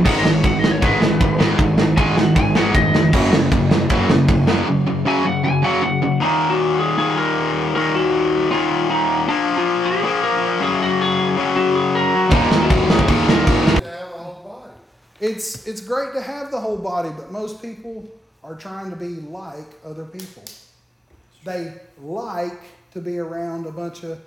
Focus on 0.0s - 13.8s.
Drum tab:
CC |x---------------|----------------|x---------------|----------------|
RD |----x---x---x---|x---x---x---x---|----x---x---x---|----------------|
SD |--o---o---o---o-|--o---o---o---o-|--o---o---o---o-|----------------|
BD |o---o---o---o---|o---o---o---o---|o---o---o---o---|----------------|

CC |----------------|----------------|----------------|----------------|
RD |----------------|----------------|----------------|----------------|
SD |----------------|----------------|----------------|----------------|
BD |----------------|----------------|----------------|----------------|

CC |x---x---x---x---|
RD |----------------|
SD |--o---o---o---o-|
BD |o---o--oo---o--o|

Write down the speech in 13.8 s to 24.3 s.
To have a whole body. It's it's great to have the whole body, but most people are trying to be like other people. They like to be around a bunch of.